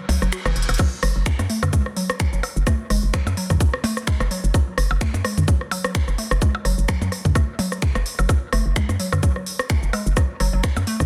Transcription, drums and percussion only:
0.09 open hi-hat, percussion blips
0.22 cross-stick, cabasa
0.33 finger snap, cabasa
0.46 cross-stick, percussion blips, cabasa
0.56 closed hi-hat
0.62 closed hi-hat
0.69 cross-stick, closed hi-hat, percussion blips
0.74 closed hi-hat
0.79 kick, cross-stick, crash, cabasa, percussion blips
1.03 cross-stick, open hi-hat
1.26 finger snap, kick, cabasa
1.39 cross-stick, percussion blips, cabasa
1.50 open hi-hat
1.63 cross-stick, high tom, cabasa, percussion blips
1.73 kick, cabasa
1.86 cross-stick
1.97 open hi-hat
2.10 cross-stick, cabasa
2.20 finger snap, kick, cabasa
2.33 cabasa
2.43 cross-stick, open hi-hat, percussion blips
2.56 cabasa
2.67 kick, cross-stick, cabasa
2.90 cross-stick, open hi-hat
3.14 finger snap, kick, cross-stick, cabasa
3.27 percussion blips, cabasa
3.37 open hi-hat
3.50 kick, cross-stick, high tom, cabasa
3.60 kick, cabasa
3.74 cross-stick
3.84 open hi-hat, percussion blips
3.97 cross-stick, cabasa
4.07 finger snap, kick, cabasa, percussion blips
4.20 cross-stick, percussion blips, cabasa
4.31 open hi-hat
4.44 cabasa
4.54 kick, cross-stick, cabasa
4.78 cross-stick, open hi-hat
4.91 percussion blips
5.01 finger snap, kick, cross-stick, cabasa
5.14 percussion blips, cabasa
5.25 cross-stick, open hi-hat
5.38 high tom, cabasa
5.48 kick, cabasa
5.61 cross-stick
5.71 open hi-hat, percussion blips
5.84 cross-stick, cabasa
5.95 finger snap, kick, cabasa
6.08 cross-stick, cabasa
6.18 open hi-hat
6.31 cross-stick, cabasa
6.42 kick, cabasa
6.55 percussion blips
6.65 cross-stick, open hi-hat
6.78 cabasa
6.88 finger snap, kick, cross-stick, cabasa
7.02 percussion blips, cabasa
7.12 cross-stick, open hi-hat
7.25 kick, high tom, cabasa
7.35 kick, cross-stick, cabasa, percussion blips
7.59 open hi-hat, percussion blips
7.72 cross-stick, cabasa
7.82 finger snap, kick, cabasa
7.95 cross-stick, percussion blips, cabasa
8.06 open hi-hat
8.19 cross-stick, cabasa, percussion blips
8.29 kick, cross-stick, cabasa, percussion blips
8.53 cross-stick, open hi-hat
8.76 finger snap, kick, cabasa
8.89 cross-stick, percussion blips, cabasa
9.00 open hi-hat
9.13 cross-stick, high tom, cabasa, percussion blips
9.23 kick, cabasa
9.36 cross-stick
9.46 open hi-hat
9.59 cross-stick, cabasa
9.70 finger snap, kick, cabasa
9.83 cabasa
9.93 cross-stick, open hi-hat, percussion blips
10.06 cabasa
10.17 kick, cross-stick, cabasa
10.40 cross-stick, open hi-hat
10.63 finger snap, kick, cross-stick, cabasa
10.77 percussion blips, cabasa
10.87 open hi-hat
11.00 kick, cross-stick, high tom, cabasa

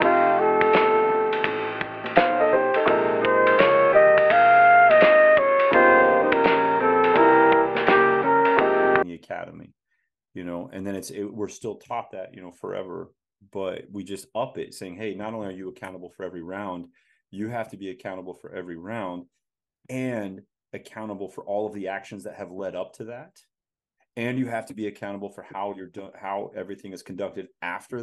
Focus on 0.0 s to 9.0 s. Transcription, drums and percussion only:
0.02 kick, ride, shaker
0.25 shaker
0.37 shaker
0.61 kick, ride, shaker
0.73 snare, hi-hat pedal, ride, shaker
0.97 shaker
1.09 low conga, shaker
1.32 ride, shaker
1.44 kick, ride, high conga, low conga, shaker
1.68 shaker
1.81 kick, shaker
2.04 ride, high conga, shaker
2.16 snare, hi-hat pedal, ride, shaker
2.40 shaker
2.52 low conga, shaker
2.74 ride, shaker
2.88 kick, ride, shaker
3.11 shaker
3.24 kick, shaker
3.46 ride, shaker
3.58 snare, hi-hat pedal, ride, shaker
3.83 shaker
3.95 low conga, shaker
4.18 kick, ride, shaker
4.30 kick, ride, high conga, low conga, shaker
4.53 shaker
4.67 shaker
4.90 ride, high conga, shaker
5.01 snare, hi-hat pedal, ride
5.25 shaker
5.37 kick, low conga, shaker
5.60 ride, shaker
5.73 kick, ride, shaker
5.96 shaker
6.09 shaker
6.32 kick, ride, shaker
6.44 snare, hi-hat pedal, ride
6.68 shaker
6.80 low conga, shaker
7.03 ride, shaker
7.16 kick, ride, high conga, low conga, shaker
7.39 shaker
7.52 kick, shaker
7.75 snare, ride, high conga, shaker
7.87 snare, hi-hat pedal, ride
8.11 shaker
8.23 low conga, shaker
8.45 ride, shaker
8.59 kick, ride, shaker
8.82 shaker
8.95 kick, shaker

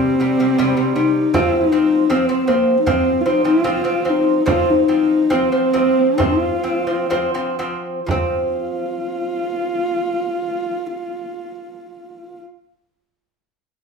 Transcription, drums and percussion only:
0.59 frame drum
0.97 frame drum
1.34 frame drum
1.73 frame drum
2.11 frame drum
2.49 frame drum
2.87 frame drum
3.66 frame drum
4.06 frame drum
4.48 frame drum
4.89 frame drum
5.32 frame drum
5.76 frame drum
6.20 frame drum
6.65 frame drum
7.12 frame drum
7.60 frame drum
8.08 frame drum

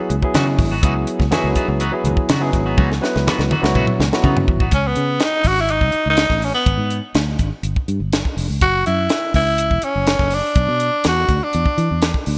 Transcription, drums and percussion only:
0.10 closed hi-hat
0.22 kick
0.34 snare, closed hi-hat, high conga
0.58 kick, open hi-hat, low conga
0.83 kick, closed hi-hat
1.07 closed hi-hat
1.20 kick, snare
1.32 snare, closed hi-hat, high conga
1.55 kick, closed hi-hat
1.80 closed hi-hat
2.05 closed hi-hat, muted conga, high conga
2.17 kick
2.29 snare, closed hi-hat, high conga
2.53 kick, closed hi-hat
2.78 kick, high tom, muted conga
2.92 snare
3.04 snare
3.16 snare
3.27 snare, high conga
3.40 snare
3.51 mid tom, muted conga, high conga
3.64 snare
3.75 kick, mid tom, muted conga
3.87 mid tom
4.00 snare, muted conga
4.13 snare
4.24 kick, high conga
4.37 floor tom
4.48 kick, low conga
4.60 kick
4.71 kick, closed hi-hat
4.95 closed hi-hat
5.20 snare, closed hi-hat
5.44 kick, open hi-hat
5.57 snare
5.69 closed hi-hat
5.81 kick
5.92 closed hi-hat
6.17 snare, closed hi-hat
6.30 kick, snare
6.42 open hi-hat
6.66 kick, closed hi-hat
6.91 closed hi-hat
7.15 snare, closed hi-hat
7.39 kick, closed hi-hat
7.63 closed hi-hat
7.76 kick
7.88 closed hi-hat
8.13 snare, closed hi-hat
8.25 kick
8.38 open hi-hat
8.61 kick, closed hi-hat
8.86 closed hi-hat
9.09 snare, closed hi-hat
9.34 kick, open hi-hat
9.58 closed hi-hat
9.71 kick
9.82 closed hi-hat
10.07 snare, closed hi-hat
10.19 kick, snare
10.31 open hi-hat
10.55 kick, closed hi-hat
10.80 closed hi-hat
11.04 snare, closed hi-hat
11.28 kick, closed hi-hat
11.53 closed hi-hat
11.66 kick
11.78 closed hi-hat
12.02 snare, closed hi-hat
12.14 kick
12.26 open hi-hat

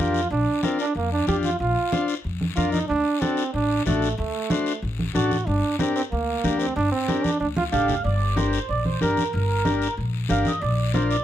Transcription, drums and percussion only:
0.14 short guiro
0.31 high conga, long guiro
0.63 high conga, short guiro
0.79 short guiro
0.95 high conga, long guiro
1.27 high conga, short guiro
1.43 high conga, short guiro
1.59 high conga, long guiro
1.92 high conga, short guiro
2.08 short guiro
2.24 high conga, long guiro
2.41 high conga
2.56 high conga, short guiro
2.72 high conga, short guiro
2.88 high conga, long guiro
3.21 high conga, short guiro
3.37 short guiro
3.54 high conga, long guiro
3.86 high conga, short guiro
4.02 short guiro
4.18 high conga, long guiro
4.50 high conga, short guiro
4.66 short guiro
4.82 high conga, long guiro
4.99 high conga
5.15 high conga, short guiro
5.31 high conga, short guiro
5.47 high conga, long guiro
5.79 high conga, short guiro
5.96 short guiro
6.12 high conga, long guiro
6.44 high conga, short guiro
6.59 short guiro
6.76 high conga, long guiro
7.08 high conga, short guiro
7.24 high conga, short guiro
7.40 long guiro
7.56 high conga
7.72 low conga, short guiro
7.88 low conga, short guiro
8.04 high conga, long guiro
8.37 high conga, short guiro
8.53 short guiro
8.69 high conga, long guiro
8.85 high conga
9.01 high conga, short guiro
9.17 high conga, short guiro
9.33 high conga, long guiro
9.65 high conga, short guiro
9.82 short guiro
9.97 high conga, long guiro
10.29 high conga, short guiro
10.45 high conga, short guiro
10.62 high conga, long guiro
10.94 high conga, short guiro
11.11 short guiro

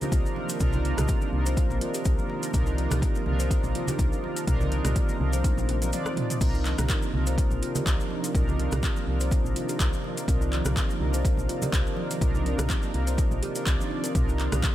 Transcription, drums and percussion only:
0.01 closed hi-hat, high conga, low conga, maracas
0.12 kick, closed hi-hat, maracas
0.26 maracas
0.36 muted conga, high conga
0.49 closed hi-hat, maracas
0.60 kick, closed hi-hat, mid tom, muted conga, maracas
0.73 high conga, low conga, maracas
0.85 closed hi-hat, muted conga
0.98 cross-stick, closed hi-hat, mid tom, high conga, low conga, maracas
1.08 kick, closed hi-hat, maracas
1.22 muted conga, maracas
1.46 closed hi-hat, muted conga, maracas
1.57 kick, closed hi-hat, maracas
1.70 muted conga, maracas
1.81 closed hi-hat
1.94 closed hi-hat, maracas
2.05 kick, closed hi-hat, maracas
2.18 high conga, maracas
2.29 muted conga
2.43 closed hi-hat, maracas
2.54 kick, closed hi-hat, mid tom, muted conga, maracas
2.66 maracas
2.78 closed hi-hat, muted conga
2.90 cross-stick, closed hi-hat, mid tom, high conga, low conga, maracas
3.02 kick, closed hi-hat, maracas
3.15 muted conga, maracas
3.26 low conga
3.40 closed hi-hat, muted conga, maracas
3.51 kick, closed hi-hat, maracas
3.64 muted conga, maracas
3.75 closed hi-hat
3.88 closed hi-hat, high conga, low conga, maracas
3.99 kick, closed hi-hat, muted conga, maracas
4.13 maracas
4.24 muted conga, high conga
4.36 closed hi-hat, maracas
4.47 kick, closed hi-hat, mid tom, muted conga, maracas
4.61 high conga, low conga, maracas
4.72 closed hi-hat, muted conga
4.85 cross-stick, closed hi-hat, mid tom, high conga, low conga, maracas
4.96 kick, closed hi-hat, maracas
5.09 muted conga, maracas
5.21 low conga
5.33 closed hi-hat, muted conga, maracas
5.44 kick, closed hi-hat, high tom, maracas
5.57 high tom, muted conga, maracas
5.69 closed hi-hat, high tom
5.82 closed hi-hat, mid tom, maracas
5.93 closed hi-hat, mid tom, muted conga, maracas
6.05 cross-stick, high conga, maracas
6.16 closed hi-hat, mid tom, muted conga
6.30 closed hi-hat, mid tom, maracas
6.41 kick, closed hi-hat, mid tom, crash, muted conga, maracas
6.54 maracas
6.65 clap, closed hi-hat, muted conga
6.78 cross-stick, closed hi-hat, mid tom, high conga, low conga, maracas
6.89 kick, clap, closed hi-hat, maracas
7.02 muted conga, maracas
7.14 low conga
7.26 closed hi-hat, muted conga, maracas
7.38 kick, closed hi-hat, maracas
7.51 muted conga, maracas
7.63 closed hi-hat
7.75 closed hi-hat, high conga, low conga, maracas
7.86 kick, clap, closed hi-hat, muted conga, maracas
8.00 maracas
8.10 muted conga, high conga
8.24 closed hi-hat, maracas
8.35 kick, closed hi-hat, mid tom, muted conga, maracas
8.48 high conga, low conga, maracas
8.59 closed hi-hat, muted conga
8.72 cross-stick, closed hi-hat, mid tom, high conga, low conga, maracas
8.83 kick, clap, closed hi-hat, maracas
8.96 muted conga, maracas
9.20 closed hi-hat, muted conga, maracas
9.31 kick, closed hi-hat, maracas
9.45 muted conga, maracas
9.56 closed hi-hat
9.69 closed hi-hat, maracas
9.80 kick, clap, closed hi-hat, maracas
9.93 high conga, maracas
10.04 muted conga
10.17 closed hi-hat, maracas
10.28 kick, closed hi-hat, mid tom, muted conga, maracas
10.42 maracas
10.52 clap, closed hi-hat, muted conga
10.65 cross-stick, closed hi-hat, mid tom, high conga, low conga, maracas
10.76 kick, clap, closed hi-hat, maracas
10.89 muted conga, maracas
11.02 low conga
11.14 closed hi-hat, muted conga, maracas
11.25 kick, closed hi-hat, maracas
11.37 muted conga, maracas
11.49 closed hi-hat
11.62 closed hi-hat, high conga, low conga, maracas
11.73 kick, clap, closed hi-hat, muted conga, maracas
11.87 maracas
11.96 muted conga, high conga
12.11 closed hi-hat, maracas
12.21 kick, closed hi-hat, mid tom, muted conga, maracas
12.34 high conga, low conga, maracas
12.46 closed hi-hat, muted conga
12.59 cross-stick, closed hi-hat, mid tom, high conga, low conga, maracas
12.70 kick, clap, closed hi-hat, maracas
12.83 muted conga, maracas
12.94 closed hi-hat
13.07 closed hi-hat, muted conga, maracas
13.18 kick, closed hi-hat, maracas
13.31 muted conga, maracas
13.43 closed hi-hat
13.55 closed hi-hat, maracas
13.67 kick, clap, closed hi-hat, muted conga, maracas
13.80 high conga, maracas
13.91 muted conga
14.04 closed hi-hat, maracas
14.15 kick, closed hi-hat, mid tom, muted conga, maracas
14.29 maracas
14.39 clap, closed hi-hat, muted conga
14.52 cross-stick, closed hi-hat, mid tom, high conga, low conga, maracas
14.63 kick, clap, closed hi-hat, maracas

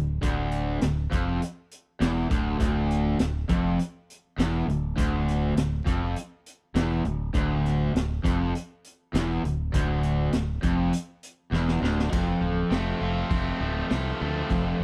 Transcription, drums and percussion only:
0.23 kick, closed hi-hat
0.51 closed hi-hat
0.81 snare, closed hi-hat
1.12 kick, closed hi-hat
1.42 closed hi-hat
1.71 closed hi-hat
2.01 snare, closed hi-hat
2.31 kick, closed hi-hat
2.60 kick, closed hi-hat
2.91 closed hi-hat
3.19 snare, closed hi-hat
3.49 kick, closed hi-hat
3.79 closed hi-hat
4.10 closed hi-hat
4.39 snare, closed hi-hat
4.69 closed hi-hat
4.98 kick, closed hi-hat
5.28 snare, closed hi-hat
5.57 snare, closed hi-hat
5.87 kick, closed hi-hat
6.16 closed hi-hat
6.46 closed hi-hat
6.75 snare, closed hi-hat
7.05 closed hi-hat
7.34 kick, closed hi-hat
7.66 snare, closed hi-hat
7.96 snare, closed hi-hat
8.25 kick, closed hi-hat
8.55 closed hi-hat
8.84 closed hi-hat
9.15 snare, closed hi-hat
9.45 closed hi-hat
9.74 kick, closed hi-hat
10.03 closed hi-hat
10.33 snare, closed hi-hat
10.63 kick, closed hi-hat
10.93 closed hi-hat
11.23 closed hi-hat
11.53 snare
11.68 snare
11.84 snare
11.99 snare
12.13 kick, crash
12.71 snare, open hi-hat
13.30 kick, open hi-hat
13.90 snare, open hi-hat
14.49 kick, open hi-hat

